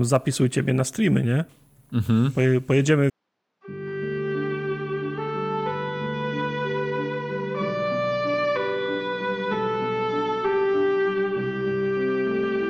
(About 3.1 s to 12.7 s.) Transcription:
3.67 G1 G4
4.01 D2
4.34 D4
4.67 G4
5.01 D4
5.18 A4
5.34 G3
5.66 G1 B4
6.01 D2
6.32 D4
6.64 G4
6.97 D4
7.29 G3
7.59 B1 D5
7.91 B2
8.24 D4
8.55 G4 B4
8.87 D4
9.20 G3
9.51 B1 A4
9.81 B2
10.12 D4
10.43 G4
10.74 D4
11.05 G3
11.35 C2 G4
11.66 G2
11.96 C4
12.26 A3
12.59 E4

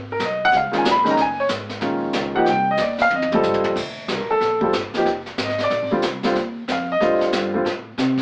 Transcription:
Already playing: G#1
0.12 A#4
0.19 B1, kick, snare, hi-hat pedal
0.25 D#5
0.45 F#5
0.52 C#2, brush sweep, kick, snare
0.57 F5
0.71 D#3 G#3 C#4 F4, muted upright bass stroke, snare
0.78 G#5
0.84 A#1, kick, snare, hi-hat pedal
0.91 B5
1.03 D#3 G#3 C#4 D#4, snare
1.10 A#5
1.17 F#1, brush sweep, kick, snare
1.21 G#5
1.40 C#5
1.49 G#1, kick, snare, hi-hat pedal
1.69 snare
1.80 A#1 D#3 G#3 C#4 F4, brush sweep, kick, snare
2.13 C#2, kick, snare, hi-hat pedal
2.35 F3 A#3 D#4 G4 F#5
2.46 C2, brush sweep, kick, snare
2.50 G5
2.71 D#5
2.77 D#2, kick, snare, hi-hat pedal
2.82 D5
2.98 F5, snare
3.10 F2, high tom
3.15 D#5
3.22 high tom
3.32 G3 C4 F4 A4, mid tom
3.43 G2, floor tom, hi-hat pedal
3.54 floor tom
3.64 floor tom
3.76 D2, brush sweep, kick, snare, crash
4.08 C2, kick, snare, hi-hat pedal
4.15 A#4
4.20 A#1
4.31 A1 A4
4.41 A#1, brush sweep, kick, snare
4.61 G3 C4 F4 A4, kick
4.73 G1, kick, snare, hi-hat pedal
4.94 F3 A#3 D#4 G4, muted upright bass stroke, snare
5.05 F1, brush sweep, kick, snare
5.26 snare
5.38 G#1, kick, snare, hi-hat pedal
5.45 D#5, snare
5.58 snare
5.60 D5, snare
5.70 A#1, brush sweep, kick, snare
5.82 G#1
5.91 F1 D3 G3 C4 F4
6.02 C2, kick, snare, hi-hat pedal
6.23 D3 G3 C4 F4, snare
6.35 D#2, brush sweep, kick, snare
6.68 F2, kick, snare, hi-hat pedal
6.72 F5
6.92 D#5
7.00 D2 D3 G3 C4 F4, brush sweep, kick, snare
7.21 snare
7.32 G2, kick, snare, hi-hat pedal
7.54 D3 G3 C4 F4
7.65 A2, brush sweep, kick, snare
7.98 C3, kick, snare, hi-hat pedal
8.18 kick, snare

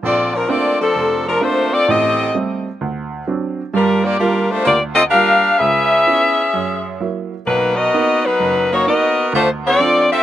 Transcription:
0.03 A#1 C4 F4 A4 D5
0.35 F3 C4 D4 A#4
0.48 A3 A#3 C4 D4 F4 A4 D5
0.81 F3 C4 D4 A4
0.96 F1
1.28 F3 C4 D4 A#4
1.41 A3 A#3 C4 D4 F4 C5
1.73 C4 F4 A4 D5
1.88 A1 A2 C4 G4 A4 D#5
2.34 G3 A3 C4
2.81 D2
3.27 F#3 C4 D4
3.74 G2 G3 D4 F4 A#4
4.05 A#3 F4 G4 D5
4.19 G3 A#3 D4 F4 A#4
4.50 A3 D4 F4 C5
4.65 D2 A#3 F4 G4 D5
4.95 C4 F4 A4 D#5
5.10 G3 A#3 D4 G4 A#4 F5
5.14 F4
5.58 C#2 C#4 G#4 B4 E5
6.07 B3 C#4 E4
6.54 F#2
7.00 F#3 A#3 E4
7.47 B1 F#3 A#3 D#4 B4
7.76 B3 F#4 A#4 D#5
7.94 A#3 B3 D#4
8.25 F#3 D#4 A#4 B4
8.40 F#1
8.73 A#3 D#4 F#4 C#5
8.86 A#3 B3 D#4 F#4 A#4 D#5
9.33 D2 A3 D4 F4 C5
9.67 C4 F4 A4 D5
9.79 F3 C4 D4
10.12 C4 F4 A4 E5

